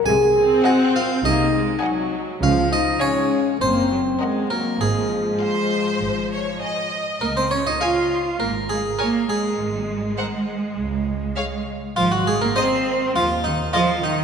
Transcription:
0.06 double bass section C2, cello section C3, viola section G#3, french horn section G#4, harpsichord G#5
0.37 viola section C4
0.65 french horn section F#4, violin section D#5 F#5 G#5, harpsichord F#5
0.96 french horn section F4, harpsichord F5
1.24 double bass section C2, cello section C3, viola section A#3, french horn section D#4, harpsichord D#5
1.54 viola section G#3
1.82 viola section F#3, violin section D#5 F#5 G#5
2.42 double bass section C#2, cello section C#3, viola section F3, french horn section F4, harpsichord F5
2.72 french horn section D#4, harpsichord D#5
3.01 viola section G#3, french horn section C#4, harpsichord C#5, violin section C#5 F5 G#5
3.61 double bass section F#1, cello section F#2, viola section A#3, french horn section C4, harpsichord C5
3.91 viola section F#3
4.20 viola section G#3, violin section A#4 D#5 F#5
4.50 viola section F#3, french horn section A#3, harpsichord A#4
4.80 double bass section G#1, cello section G#2, viola section F3, french horn section G#3, harpsichord G#4
5.41 violin section C5 F5
6.01 double bass section G#1, cello section G#2
6.32 violin section C#5
6.61 violin section D#5 G#5
7.21 double bass section C#2, cello section A#3, harpsichord A#4
7.37 cello section C4, harpsichord C5
7.51 cello section C#4, harpsichord C#5
7.67 cello section D#4, harpsichord D#5
7.80 cello section F4, viola section G#4, violin section C#5 G#5, harpsichord F5
8.40 double bass section G#1, cello section A#3, harpsichord A#4
8.69 cello section G#3, harpsichord G#4
8.99 cello section A#3, viola section G#4, harpsichord A#4, violin section C#5 G#5
9.29 cello section G#3, harpsichord G#4
9.59 double bass section G#1
10.18 viola section A#4, violin section C5 F#5
10.78 double bass section C#2
11.36 viola section G#4, violin section C#5 F5
11.96 double bass section G#1, cello section F3, harpsichord F4
12.12 cello section F#3, harpsichord F#4
12.26 cello section G#3, harpsichord G#4
12.42 cello section A#3, harpsichord A#4
12.55 cello section C4, viola section G#4, harpsichord C5, violin section D#5
13.15 double bass section D#2, cello section F3, harpsichord F4
13.44 cello section D#3, harpsichord D#4
13.73 cello section F3, harpsichord F4, viola section G#4, violin section D#5
14.04 cello section D#3, harpsichord D#4

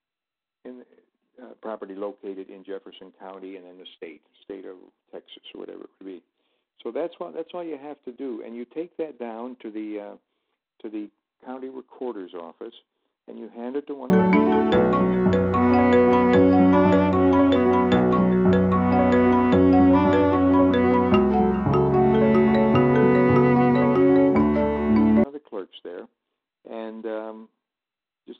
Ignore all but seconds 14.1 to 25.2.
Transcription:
Already playing: upright piano A2 F#3 F#4 A4, cello F#3, viola A4
14.13 marimba A4
14.19 upright piano A4
14.33 cello A3, marimba D4
14.46 upright piano F#4
14.53 marimba A4
14.72 upright piano B1, viola F#4, marimba B4
14.93 viola C#4, marimba C#6
15.00 upright piano F#3
15.14 viola F#4
15.26 upright piano F#2
15.33 viola C#4, marimba B4
15.51 cello B3, viola F#4, upright piano F#4, marimba C#6
15.71 viola C#4, marimba F#5
15.79 upright piano C#5
15.92 viola F#4, marimba B4
16.07 viola C#4, upright piano F#4
16.13 marimba B5
16.30 viola F#4, marimba B4
16.34 upright piano F#2, cello C#4
16.50 viola C#4, marimba F#5
16.59 upright piano F#3
16.71 cello D4, viola F#4, marimba B5
16.85 upright piano F#2
16.91 viola C#4, marimba B4
17.11 cello C#4, viola F#4, upright piano F#4, marimba C#6
17.31 viola C#4, marimba B5
17.39 upright piano C#5
17.50 viola F#4, marimba B4
17.55 cello B3
17.65 upright piano F#4
17.70 viola C#4, marimba B5
17.90 upright piano B1, viola F#4, marimba B4
18.11 viola C#4, marimba C#6
18.18 upright piano F#3
18.31 viola F#4
18.45 upright piano F#2
18.51 viola C#4, marimba B4
18.71 cello B3, viola F#4, upright piano F#4, marimba C#6
18.91 viola C#4, marimba F#5
18.99 upright piano C#5
19.11 viola F#4, marimba B4
19.25 upright piano F#4
19.31 viola C#4, marimba B5
19.50 upright piano F#2, cello C#4, viola F#4, marimba B4
19.70 viola C#4, marimba F#5
19.79 upright piano F#3
19.90 cello D4, viola F#4, marimba B5
20.05 upright piano F#2
20.09 viola C#4, marimba B4
20.30 cello C#4, viola F#4, upright piano F#4, marimba C#6
20.51 viola C#4, marimba B5
20.59 upright piano C#5
20.71 cello B3, viola F#4, marimba B4
20.84 upright piano F#4
20.91 viola C#4, marimba B5
21.11 upright piano C#2, viola F#4, marimba F#4
21.31 viola A4, marimba F#5
21.39 upright piano F#3
21.51 viola F#4
21.66 upright piano C#3
21.71 marimba F#4, viola A4
21.92 cello A3, viola F#4, upright piano F#4, marimba F#5
22.12 viola A4, marimba A4
22.21 upright piano C#5
22.34 viola F#4, marimba F#4
22.47 upright piano F#4
22.53 viola A4, marimba C#5
22.72 upright piano C#3, cello B3, viola F#4, marimba F#4
22.93 viola A4, marimba A4
23.02 upright piano F#3
23.13 viola F#4, marimba C#5
23.29 upright piano C#3, viola A4
23.36 marimba F#4
23.54 viola F#4, upright piano F#4, marimba F#5
23.74 viola A4, marimba C#5
23.82 upright piano C#5
23.94 cello C#4, viola F#4, marimba F#4
24.09 upright piano F#4
24.15 viola A4, marimba C#5
24.35 upright piano D2, cello A3, marimba D4, viola F#4
24.56 viola A4, marimba D5
24.62 upright piano A3
24.76 viola F#4
24.89 upright piano A2
24.96 marimba D4, viola A4
25.16 viola F#4, upright piano F#4, marimba D5

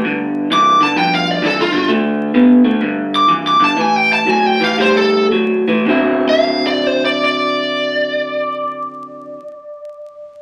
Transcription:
0.04 clean electric guitar G2 D3
0.50 clean electric guitar G2 E3, lead electric guitar D6
0.80 clean electric guitar G2 D3, lead electric guitar A5
0.96 clean electric guitar G2 F3, lead electric guitar G5
1.14 lead electric guitar F5
1.31 lead electric guitar D5
1.42 clean electric guitar G2 E3, lead electric guitar A4
1.61 lead electric guitar F4
1.72 clean electric guitar G2 D3
1.88 clean electric guitar D3 A3
2.34 clean electric guitar D3 B3
2.64 clean electric guitar D3 A3
2.81 clean electric guitar G2 D3
3.16 lead electric guitar D6
3.28 clean electric guitar G2 E3
3.48 lead electric guitar D6
3.60 clean electric guitar G2 D3
3.64 lead electric guitar A5
3.77 clean electric guitar A2 E3, lead electric guitar G#5
3.96 lead electric guitar G5
4.13 lead electric guitar A5
4.26 clean electric guitar A2 F#3, lead electric guitar G#5
4.46 lead electric guitar G5
4.60 clean electric guitar A2 E3, lead electric guitar F5
4.78 clean electric guitar A2 G3, lead electric guitar C5
4.97 lead electric guitar A4
5.31 clean electric guitar A2 F#3
5.68 clean electric guitar A2 E3
5.86 clean electric guitar D3 F#3 C4
5.90 clean electric guitar E4
6.29 lead electric guitar F5
6.67 lead electric guitar D5
6.87 lead electric guitar C5
7.05 lead electric guitar D5
7.24 lead electric guitar D5

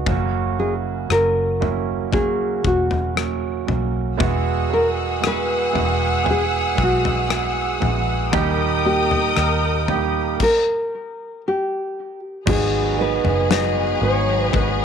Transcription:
0.06 fingered electric bass F#1, grand piano C#3 F#3 A#3 C#4 F#4, kick, floor tom
0.58 grand piano F#3 A#3 C#4 E4, nylon-string guitar G#4
1.08 fingered electric bass F#1, grand piano F#3 A#3 C#4 F#4, nylon-string guitar A#4, cross-stick
1.60 grand piano F#3 A#3 C#4 E4, floor tom
2.11 grand piano F#3 A#3 C#4 F#4, nylon-string guitar G#4, kick, floor tom
2.63 fingered electric bass E1, grand piano F#3 A#3 C#4 F#4, nylon-string guitar F#4, kick
2.91 floor tom
3.14 grand piano F#3 A#3 C#4 F#4, cross-stick
3.66 fingered electric bass B1, grand piano F#3 A#3 C#4 F#4, floor tom
4.17 fingered electric bass E1, grand piano B2 G#3 B3 E4 F#4, string section G#4 F#5 E6, kick, floor tom
4.69 grand piano G#3 B3 E4 F#4
4.73 nylon-string guitar A#4
5.20 grand piano G#3 B3 E4 F#4, cross-stick
5.27 nylon-string guitar B4
5.73 fingered electric bass E1, grand piano G#3 B3 E4 F#4, floor tom
6.23 grand piano G#3 B3 E4 G#4, floor tom
6.30 nylon-string guitar G#4
6.75 fingered electric bass B1, grand piano G#3 B3 E4 F#4, kick
6.83 nylon-string guitar F#4
7.05 floor tom
7.28 grand piano G#3 B3 E4 F#4, cross-stick
7.80 fingered electric bass A#1, grand piano G#3 B3 E4 F#4, floor tom
8.32 fingered electric bass D#2, grand piano A#2 G3 A#3 D#4 G4, string section A#4 G5 D#6, kick, floor tom
8.85 grand piano G3 A#3 D#4 A#4, nylon-string guitar G4
9.11 floor tom
9.37 fingered electric bass D#2, grand piano G3 A#3 D#4 A#4, cross-stick
9.88 grand piano G3 A#3 D#4 G4, floor tom
10.40 nylon-string guitar A#4, kick, crash
11.48 nylon-string guitar G4
12.46 fingered electric bass G#1, grand piano G#2 D#3 G#3 B3 D#4 F#4, string section F#3 B3 G#4, nylon-string guitar G#4, kick, floor tom, crash
12.98 grand piano G#3 B3 D#4 G#4, nylon-string guitar B4
13.24 fingered electric bass F#1, floor tom
13.50 grand piano G#3 B3 D#4 F#4, nylon-string guitar D#5, snare
14.01 fingered electric bass G#1, grand piano G#3 B3 D#4 F#4, nylon-string guitar C#5
14.45 nylon-string guitar B4
14.52 fingered electric bass G#1, grand piano G#3 B3 D#4 F#4, nylon-string guitar B4, kick, floor tom

